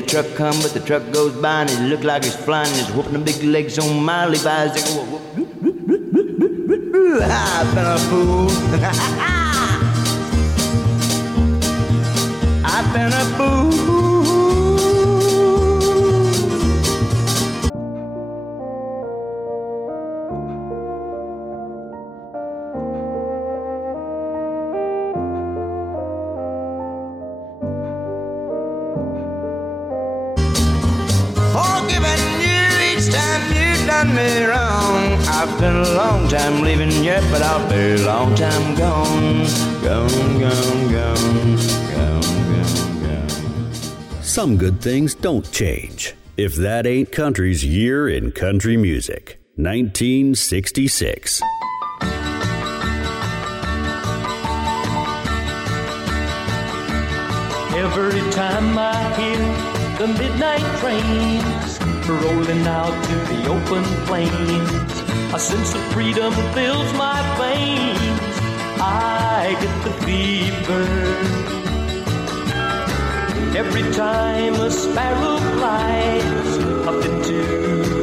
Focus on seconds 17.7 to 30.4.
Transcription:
<<
  \new Staff \with { instrumentName = "Grand piano" } { \time 6/8 \key bes \major \tempo 4. = 48 bes,,8 f'8 d''8 f''8 d''8 f''8 | d,8 bes'8 d''8 f''8 bes''8 f''8 | ees,8 bes'8 c''8 ees''8 bes''8 ees''8 | f,8 a'8 c''8 ees''8 a''8 ees''8 |
g,,8 g'8 <bes' d''>8 f,,8 a'8 <c'' ees''>8 | }
  \new Staff \with { instrumentName = "Bassoon" } { \time 6/8 \key bes \major d'4 c'8 bes4 ees'8 | f'2 r8 d'8 | c'4. ees'4 g'8 | f'4 ees'8 c'4 r8 |
d'4 ees'8 d'4 c'8 | }
>>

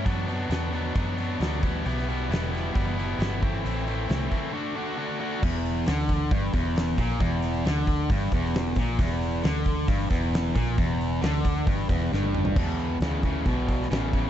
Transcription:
<<
  \new Staff \with { instrumentName = "Distorted electric guitar" } { \clef bass \time 4/4 \key e \minor \tempo 4 = 134 <b, fis b d'>8 <b, fis b d'>8 <b, fis b d'>8 <b, fis b d'>8 <b, fis b d'>8 <b, fis b d'>8 <b, fis b d'>8 <b, g b e'>8 | <b, g b e'>8 <b, g b e'>8 <b, g b e'>8 <b, g b e'>8 <b, g b e'>8 <b, g b e'>8 <b, g b e'>8 <a, e a c' e'>8 | <a, e a c' e'>8 <a, e a c' e'>8 <a, e a c' e'>8 <a, e a c' e'>8 <d a d' fis'>8 <d a d' fis'>8 <d a d' fis'>8 <d a d' fis'>8 | e,4 d4 g,8 e,4 ais,8 |
e,4 d4 g,8 e,4 ais,8 | e,4 d4 g,8 e,4 ais,8 | e,4 d4 g,8 e,8 g,4 | <e, b,>4 <e, cis>8 <e, cis>8 <e, b,>4 <e, cis>8 <e, cis>8 | }
  \new Staff \with { instrumentName = "Fingered electric bass" } { \clef bass \time 4/4 \key e \minor fis,4 e,4 fis,4 d,4 | b,,4 e,,4 fis,,4 g,,4 | a,,4 c,8 r2 r8 | e,,4 d,4 g,,8 e,,4 ais,,8 |
e,,4 d,4 g,,8 e,,4 ais,,8 | e,,4 d,4 g,,8 e,,4 ais,,8 | e,,4 d,4 g,,8 e,,8 g,,4 | e,4 d,4 b,,4 a,,4 | }
  \new DrumStaff \with { instrumentName = "Drums" } \drummode { \time 4/4 <hho bd>8 hho8 <hho sn>8 hho8 <hho bd>8 hho8 <hho sn>8 <hho bd>8 | hho16 sn16 hho8 <hho sn>8 <hho sn>8 <hho bd>8 hho8 <hho sn>8 <hho bd>8 | hho8 hho8 <hho sn>8 <hho bd>8 r4 r4 | <cymc bd>8 hho8 <hho sn>8 <hho bd>8 <hho bd>8 <hho bd>8 <hho sn>8 <hho bd>8 |
<hho bd>8 hho8 <hho sn>8 <hho bd>8 <hho bd>8 <hho bd>16 sn16 <hho sn>8 <hho bd>8 | <hho bd>8 hho8 <hho sn>8 <hho bd>8 <hho bd>8 <hho bd>8 <hho sn>8 <hho bd>8 | <hho bd>8 hho8 <hho sn>8 <hho bd>8 <hho bd>8 <hho bd>8 sn16 tommh16 toml16 tomfh16 | <cymc bd>8 hho8 <hho sn>8 <hho bd>8 <hho bd>8 <hho bd>16 sn16 <hho sn>8 <hho bd>8 | }
>>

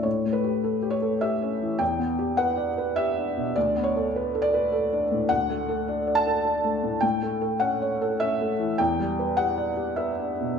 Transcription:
\new Staff \with { instrumentName = "Felt piano" } { \time 3/4 \key e \dorian \tempo 4 = 103 << { cis''8 b'4 cis''8 e''4 | g''4 fis''4 e''4 | d''8 cis''4 d''8 r4 | fis''4. a''4. |
g''4 fis''4 e''4 | g''4 fis''4 e''4 | } \\ { \tuplet 3/2 { a,8 a8 g'8 a'8 g'8 a'8 g'8 cis'8 e8 } | \tuplet 3/2 { e,8 b8 g'8 b'8 d''8 b'8 g'8 d'8 b,8 } | \tuplet 3/2 { d,8 b8 a'8 b'8 a'8 b'8 a'8 d'8 a,8 } | \tuplet 3/2 { d,8 a8 a'8 d'8 d''8 a'8 d'8 a8 a,8 } |
\tuplet 3/2 { a,8 a8 a'8 cis'8 cis''8 a'8 cis'8 a8 e8 } | \tuplet 3/2 { e,8 g8 b'8 g'8 d''8 g'8 b'8 d'8 b,8 } | } >> }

